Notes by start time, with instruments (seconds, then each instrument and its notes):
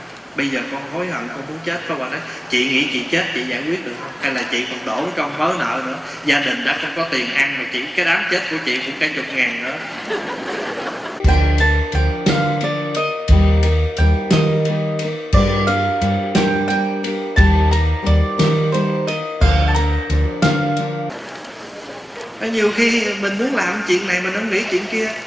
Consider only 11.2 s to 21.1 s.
11.24 fingered electric bass D2, steel-string acoustic guitar D3 F3 A#3 D4 A#4, kick, crash
11.29 mandolin G5
11.58 steel-string acoustic guitar D4 A#4, mandolin A5, ride
11.63 steel-string acoustic guitar A#3
11.92 fingered electric bass D2, steel-string acoustic guitar F3 A#3 D4, mandolin G5, ride
11.97 steel-string acoustic guitar A#4
12.26 fingered electric bass D3, steel-string acoustic guitar D3 F3 A#3 D4 A#4, mandolin F5, snare, ride
12.61 steel-string acoustic guitar F3 A#3 D4 A#4, mandolin D5, ride
12.95 steel-string acoustic guitar A#3 A#4, mandolin D#5, ride
13.28 fingered electric bass D#2, steel-string acoustic guitar D#3 A#3 D#4, kick, ride
13.32 steel-string acoustic guitar G3 A#4
13.63 steel-string acoustic guitar A#3 D#4 A#4, ride
13.97 fingered electric bass D#2, steel-string acoustic guitar G3 A#3, mandolin G5, ride
14.01 steel-string acoustic guitar D#4 A#4
14.31 fingered electric bass D#3, steel-string acoustic guitar G3 A#3 D#4 A#4, mandolin D#5, snare, ride
14.35 steel-string acoustic guitar D#3
14.65 steel-string acoustic guitar G3, ride
14.69 steel-string acoustic guitar A#3 D#4 A#4
14.99 steel-string acoustic guitar A#4, ride
15.04 steel-string acoustic guitar A#3 D#4
15.32 fingered electric bass G2, steel-string acoustic guitar G2 D3 G3 A#3, mandolin D5, kick, crash
15.37 steel-string acoustic guitar D4 A#4
15.67 steel-string acoustic guitar G3 A#3 D4 A#4, mandolin F5, ride
16.01 fingered electric bass G2, steel-string acoustic guitar G3 A#3 D4 A#4, ride
16.35 steel-string acoustic guitar G2 D3 G3 A#3 D4 A#4, fingered electric bass G3, mandolin G5, snare, ride
16.68 steel-string acoustic guitar G3 A#3 D4, mandolin G5, ride
16.73 steel-string acoustic guitar A#4
17.03 steel-string acoustic guitar G3 A#3 D4 A#4, ride
17.36 fingered electric bass D#2, steel-string acoustic guitar D#3 G3 A#3 D#4 A#4, mandolin A5, kick, ride
17.71 steel-string acoustic guitar A#3 D#4 A#4, mandolin A#5, ride
18.02 steel-string acoustic guitar G3 A#3 D#4 A#4
18.06 fingered electric bass D#2, mandolin D5, ride
18.38 fingered electric bass D#3, steel-string acoustic guitar D#3 G3 A#3 D#4 A#4, snare, ride
18.72 steel-string acoustic guitar G3 A#3 D#4 A#4, mandolin C5, ride
19.07 steel-string acoustic guitar A#3 D#4 A#4, mandolin D#5, ride
19.40 fingered electric bass D2, steel-string acoustic guitar D3 F3 A#3 D4 A#4, mandolin F5, kick, crash
19.68 mandolin A5
19.75 steel-string acoustic guitar A#3 D4 A#4, mandolin A#5, ride
20.10 fingered electric bass D2, steel-string acoustic guitar F3 A#3 D4 A#4, ride
20.42 fingered electric bass D3, steel-string acoustic guitar D3 F3 A#3 D4 A#4, mandolin F5, snare, ride
20.77 steel-string acoustic guitar F3 A#3 D4, ride
20.81 steel-string acoustic guitar A#4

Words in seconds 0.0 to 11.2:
bây giờ con hối hận, con muốn chết. Có bà nói, chị nghĩ chị chết, chị giải quyết được không? Hay là chị còn đổ con mớ nợ nữa? Gia đình đã không có tiền ăn mà chỉ cái đám chết của chị cũng cả chục ngàn nữa.